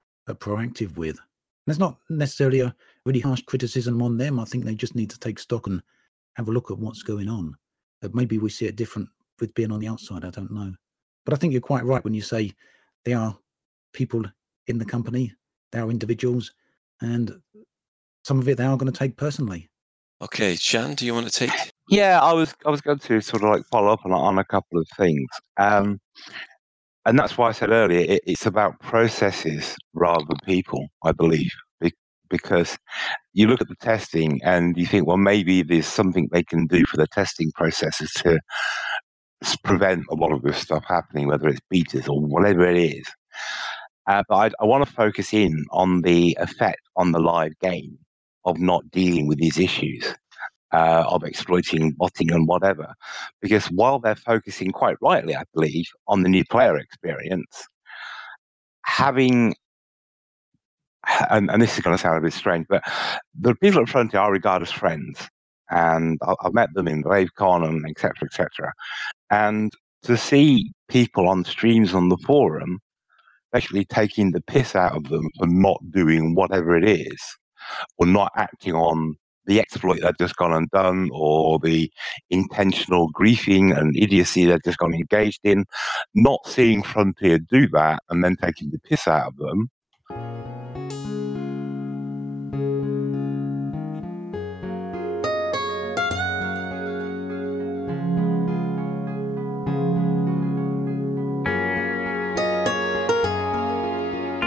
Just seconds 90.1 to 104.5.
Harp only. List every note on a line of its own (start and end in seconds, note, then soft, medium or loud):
94.63 95.82 A#3 soft
94.93 95.51 G#4 soft
95.23 96.99 C#4 soft
95.52 96.70 G#4 medium
95.82 96.41 A#3 soft
96.41 97.59 A#3 soft
96.71 97.29 G#4 medium
97.00 98.77 C#4 soft
97.30 98.48 G#4 soft
97.60 98.24 A#3 soft
97.89 99.66 F3 medium
98.18 99.36 B3 soft
98.48 99.06 G#4 medium
98.77 100.57 C#4 medium
99.07 100.41 G#4 medium
99.36 99.97 B3 soft
99.66 101.52 F3 medium
99.97 101.16 B3 soft
100.27 102.70 F#4 medium
100.42 100.86 G#4 soft
100.57 102.35 C#4 soft
100.87 102.06 G#4 soft
101.17 101.82 B3 soft
101.76 102.95 A#3 soft
102.06 102.65 G#4 medium
102.36 104.13 C#4 medium
102.66 103.84 G#4 medium
102.95 103.54 A#3 medium
103.55 104.47 A#3 medium
103.84 104.47 G#4 medium
104.14 104.47 C#4 medium
104.43 104.47 F#4 medium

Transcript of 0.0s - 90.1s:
uh, proactive with. And it's not necessarily a really harsh criticism on them. I think they just need to take stock and have a look at what's going on. Uh, maybe we see it different with being on the outside. I don't know. But I think you're quite right when you say they are people in the company, they are individuals, and some of it they are going to take personally. Okay, Shan, do you want to take? Yeah, I was I was going to sort of like follow up on, on a couple of things, um, and that's why I said earlier it, it's about processes rather than people. I believe be- because you look at the testing and you think, well, maybe there's something they can do for the testing processes to prevent a lot of this stuff happening, whether it's betas or whatever it is. Uh, but I, I want to focus in on the effect on the live game of not dealing with these issues, uh, of exploiting botting and whatever. Because while they're focusing quite rightly, I believe, on the new player experience, having and, and this is going to sound a bit strange, but the people at Frontier are regarded as friends, and I- I've met them in LaveCon and etc. etc. And to see people on streams on the forum basically taking the piss out of them for not doing whatever it is, or not acting on the exploit they've just gone and done, or the intentional griefing and idiocy they've just gone engaged in, not seeing Frontier do that and then taking the piss out of them,